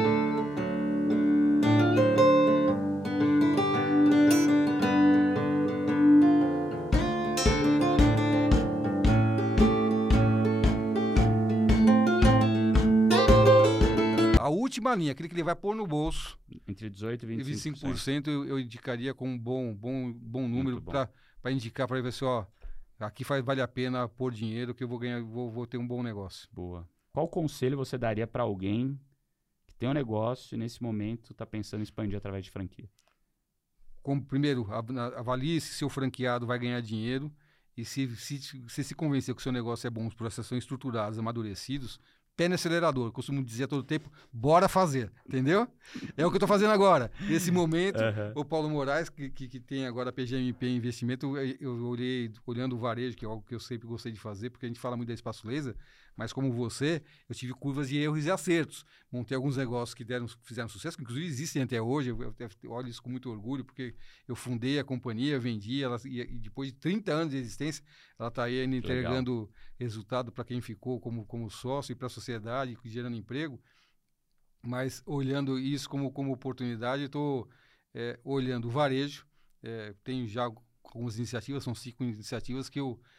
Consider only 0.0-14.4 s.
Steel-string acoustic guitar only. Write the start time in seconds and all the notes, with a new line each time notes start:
Already playing: D2 F#3 A3 A4
0.04 D3
0.37 A3
0.57 D2 F#3
1.10 D3 A3
1.63 A2 D4
1.79 F4
1.96 F#3 C5
2.16 D3 C5
2.47 A3
2.68 G2
3.05 B3
3.20 D3 D4
3.41 E4
3.53 D4 G4
3.74 D3 B3
4.06 D4
4.11 D4
4.27 D3 E4
4.48 D4
4.67 B3
4.79 G2 B3
5.14 D3
5.36 D3
5.68 D3
5.88 D3 B3
6.21 F4
6.41 F2
6.71 E2
6.92 D2 F4
7.25 A3
7.37 C4
7.46 D3 A4
7.64 D4
7.79 C4 F4
7.99 A2 D4
8.17 D4
8.33 C4
8.51 F#2
8.84 G2
9.07 A2 C#4
9.38 G4
9.59 A3 G4
9.91 G4
10.12 A2 C#4
10.45 A4
10.65 A3
10.96 G4
11.16 A2 F4
11.49 A3
11.69 A3 A4
11.87 C4
12.07 F4
12.22 A2 C4
12.41 E4
12.55 A3
12.74 A3
13.10 G4 C5
13.27 A2 G4 C5
13.45 G4 C5
13.59 C#4
13.64 E4 A4
13.81 A3 E4 A4
13.97 E4 A4
14.13 C#4
14.18 E4
14.33 A2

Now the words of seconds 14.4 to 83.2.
A última linha, aquele que ele vai pôr no bolso. Entre 18% e 25%. 25% eu, eu indicaria como um bom, bom, bom número para indicar para ele ver se, ó, aqui faz, vale a pena pôr dinheiro que eu vou ganhar, vou, vou ter um bom negócio. Boa. Qual conselho você daria para alguém que tem um negócio e nesse momento está pensando em expandir através de franquia? Como, primeiro, avalie se seu franqueado vai ganhar dinheiro e se, se, se se convencer que o seu negócio é bom, os processos são estruturados, amadurecidos, pé no acelerador. Eu costumo dizer todo tempo, bora fazer, entendeu? É o que eu estou fazendo agora. Nesse momento, uhum. o Paulo Moraes, que, que, que, tem agora a PGMP Investimento, eu, eu olhei, olhando o varejo, que é algo que eu sempre gostei de fazer, porque a gente fala muito da Espaço Laser, mas como você, eu tive curvas de erros e acertos. Montei alguns negócios que deram, fizeram sucesso, que inclusive existem até hoje, eu, eu olho isso com muito orgulho, porque eu fundei a companhia, vendi, ela, e, e depois de 30 anos de existência, ela está aí ainda entregando Legal. resultado para quem ficou como, como sócio e para a sociedade sociedade, gerando emprego, mas olhando isso como, como oportunidade, estou é, olhando o varejo, é, tenho já algumas iniciativas, são cinco iniciativas que eu